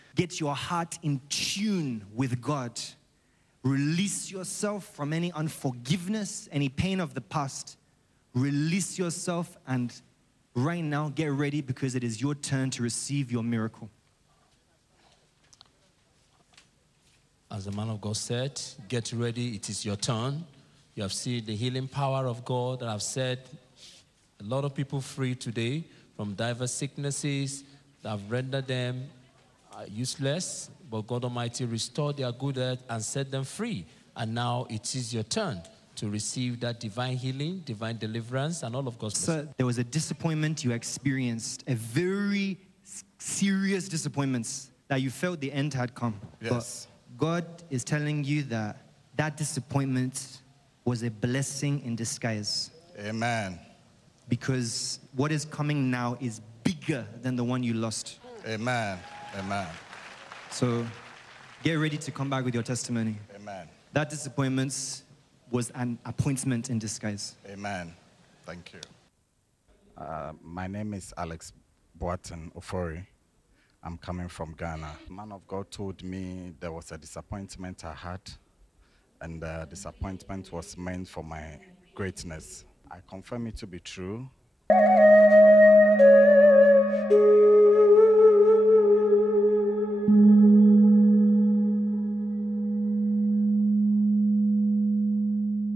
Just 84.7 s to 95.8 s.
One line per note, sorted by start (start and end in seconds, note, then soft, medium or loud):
84.70 85.83 G#3 medium
84.70 84.81 F#5 medium
84.79 84.88 D#5 medium
84.87 84.99 F#5 medium
84.97 85.29 D#5 medium
85.30 85.93 D#5 medium
85.99 86.77 C#5 medium
87.10 88.00 G#4 medium
88.00 88.24 A4 medium
88.24 88.51 G#4 medium
88.51 88.75 A4 medium
88.75 89.64 G#4 medium
90.08 94.93 G#3 soft